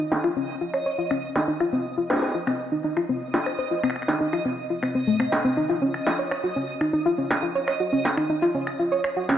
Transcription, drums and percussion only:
0.12 snare
0.24 finger snap
0.74 finger snap
1.11 finger snap
1.36 snare
1.60 finger snap
2.10 finger snap, snare
2.13 snare
2.16 snare
2.19 snare
2.22 snare
2.25 snare
2.29 snare
2.32 snare
2.47 finger snap
2.97 finger snap
3.34 snare
3.46 finger snap
3.84 finger snap
3.90 finger snap
3.96 finger snap
4.02 finger snap
4.08 snare
4.33 finger snap
4.83 finger snap
5.20 finger snap
5.32 snare
5.94 finger snap
6.07 snare
6.31 finger snap
6.81 finger snap
7.31 finger snap, snare
7.68 finger snap
8.05 snare
8.17 finger snap
8.67 finger snap
9.04 finger snap
9.29 snare

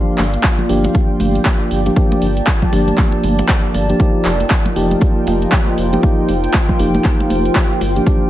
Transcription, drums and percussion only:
0.18 clap, open hi-hat, muted conga
0.34 closed hi-hat
0.43 kick, clap, closed hi-hat
0.58 muted conga, low conga
0.69 open hi-hat
0.84 closed hi-hat, muted conga, high conga
0.95 kick, closed hi-hat
1.20 open hi-hat, muted conga, high conga
1.35 closed hi-hat
1.45 kick, clap, closed hi-hat, muted conga
1.71 open hi-hat
1.86 closed hi-hat, muted conga
1.96 kick, closed hi-hat
2.12 muted conga
2.22 open hi-hat
2.37 closed hi-hat
2.47 kick, clap, closed hi-hat, muted conga
2.62 kick, low conga
2.73 open hi-hat, muted conga
2.88 closed hi-hat, high conga
2.98 kick, clap, closed hi-hat
3.12 muted conga
3.24 open hi-hat, high conga
3.39 closed hi-hat, muted conga
3.48 kick, clap, closed hi-hat
3.74 open hi-hat, muted conga
3.89 closed hi-hat
4.00 kick, closed hi-hat, muted conga
4.25 clap, open hi-hat
4.40 closed hi-hat, muted conga
4.50 kick, clap, closed hi-hat
4.65 muted conga, low conga
4.76 open hi-hat
4.91 closed hi-hat, high conga
5.01 kick, closed hi-hat, muted conga
5.27 open hi-hat, muted conga, high conga
5.42 closed hi-hat
5.52 kick, clap, closed hi-hat
5.68 muted conga
5.78 open hi-hat
5.93 closed hi-hat, muted conga
6.03 kick, closed hi-hat
6.28 open hi-hat, muted conga
6.44 closed hi-hat
6.53 kick, clap, closed hi-hat, muted conga
6.68 kick, low conga
6.79 open hi-hat
6.94 closed hi-hat, muted conga, high conga
7.04 kick, clap, closed hi-hat
7.20 muted conga
7.30 open hi-hat, high conga
7.45 closed hi-hat
7.55 kick, clap, closed hi-hat, muted conga
7.81 open hi-hat, muted conga
7.96 closed hi-hat
8.06 kick, closed hi-hat, muted conga, shaker

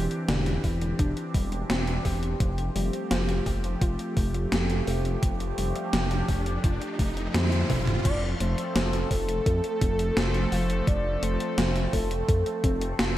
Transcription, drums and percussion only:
0.11 closed hi-hat
0.29 snare, closed hi-hat
0.46 closed hi-hat
0.64 kick, open hi-hat
0.81 closed hi-hat
0.99 kick, closed hi-hat
1.17 closed hi-hat
1.34 kick, open hi-hat
1.52 closed hi-hat
1.70 snare, closed hi-hat
1.87 closed hi-hat
2.05 kick, open hi-hat
2.23 closed hi-hat
2.40 kick, closed hi-hat
2.58 closed hi-hat
2.76 open hi-hat
2.93 closed hi-hat
3.11 snare, closed hi-hat
3.29 closed hi-hat
3.46 kick, open hi-hat
3.64 closed hi-hat
3.81 kick, closed hi-hat
3.99 closed hi-hat
4.17 kick, open hi-hat
4.34 closed hi-hat
4.52 snare, closed hi-hat
4.70 closed hi-hat
4.87 open hi-hat
5.05 closed hi-hat
5.23 kick, closed hi-hat
5.40 closed hi-hat
5.58 open hi-hat
5.76 closed hi-hat
5.93 snare, closed hi-hat
6.11 closed hi-hat
6.29 kick, open hi-hat
6.46 closed hi-hat
6.64 kick, closed hi-hat
6.82 closed hi-hat
6.99 kick, open hi-hat
7.17 closed hi-hat
7.34 snare, closed hi-hat, high tom
7.52 closed hi-hat, high tom
7.70 kick, open hi-hat, mid tom
7.87 closed hi-hat, mid tom
8.05 kick, closed hi-hat, crash
8.40 closed hi-hat
8.58 closed hi-hat
8.76 snare, closed hi-hat
8.93 closed hi-hat
9.11 kick, open hi-hat
9.29 closed hi-hat
9.46 kick, closed hi-hat
9.64 closed hi-hat
9.81 kick, closed hi-hat
9.99 closed hi-hat
10.17 snare, closed hi-hat
10.34 closed hi-hat
10.52 open hi-hat
10.70 closed hi-hat
10.87 kick, closed hi-hat
11.23 closed hi-hat
11.40 closed hi-hat
11.58 snare, closed hi-hat
11.76 closed hi-hat
11.93 kick, open hi-hat
12.11 closed hi-hat
12.29 kick, closed hi-hat
12.46 closed hi-hat
12.64 kick, closed hi-hat
12.81 closed hi-hat
12.99 snare, closed hi-hat

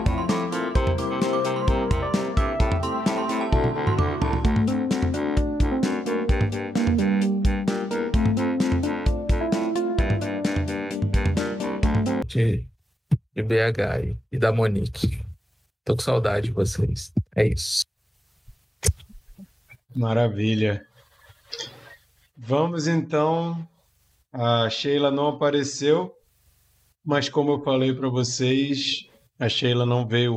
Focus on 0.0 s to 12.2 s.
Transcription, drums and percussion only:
0.06 kick, closed hi-hat, mid tom, cowbell
0.29 snare, closed hi-hat
0.52 closed hi-hat
0.75 kick, closed hi-hat
0.87 mid tom
0.98 closed hi-hat
1.22 snare, closed hi-hat
1.45 closed hi-hat
1.68 kick, closed hi-hat
1.91 kick, closed hi-hat, mid tom
2.14 snare, closed hi-hat
2.37 kick, closed hi-hat
2.60 kick, closed hi-hat
2.72 mid tom
2.83 closed hi-hat
3.06 snare, closed hi-hat
3.29 closed hi-hat
3.52 kick, high tom
3.64 high tom
3.87 mid tom
3.99 mid tom
4.22 floor tom
4.33 floor tom
4.45 kick, closed hi-hat
4.56 mid tom
4.67 closed hi-hat
4.91 snare, closed hi-hat
5.02 mid tom
5.14 closed hi-hat
5.37 kick, closed hi-hat
5.60 kick, closed hi-hat
5.83 snare, closed hi-hat
6.06 closed hi-hat
6.29 kick, closed hi-hat
6.41 mid tom
6.52 closed hi-hat
6.75 snare, closed hi-hat
6.87 mid tom
6.98 closed hi-hat
7.22 closed hi-hat
7.45 kick, closed hi-hat
7.68 snare, closed hi-hat
7.91 closed hi-hat
8.14 kick, closed hi-hat
8.26 mid tom
8.37 closed hi-hat
8.60 snare, closed hi-hat
8.72 mid tom
8.83 closed hi-hat
9.06 kick, closed hi-hat
9.29 kick, closed hi-hat
9.52 snare, closed hi-hat
9.76 closed hi-hat
9.99 kick, closed hi-hat
10.10 mid tom
10.21 closed hi-hat
10.45 snare, closed hi-hat
10.56 mid tom
10.68 closed hi-hat
10.91 closed hi-hat
11.02 mid tom
11.14 kick, closed hi-hat
11.26 mid tom
11.37 snare, closed hi-hat
11.60 closed hi-hat
11.83 kick, closed hi-hat
11.95 mid tom
12.06 closed hi-hat

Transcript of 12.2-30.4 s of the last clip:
de, de BH e, e da Monique. Tô com saudade de vocês. É isso. Maravilha. Vamos então a Sheila não apareceu, mas como eu falei para vocês, a Sheila não veio